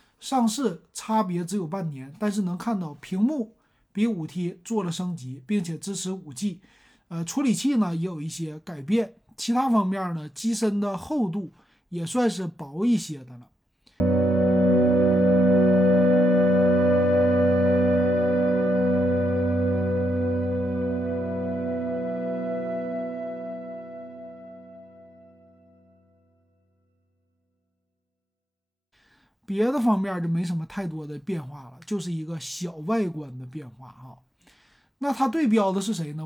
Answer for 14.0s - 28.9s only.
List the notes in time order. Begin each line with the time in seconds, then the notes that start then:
Already playing: F#2 F#3 B3 D4 F#4 B4 D5
20.71 E5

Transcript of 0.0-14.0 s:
上市差别只有半年，但是能看到屏幕 比五 T 做了升级，并且支持五 G，呃，处理器呢也有一些改变。其他方面呢，机身的厚度也算是薄一些的了，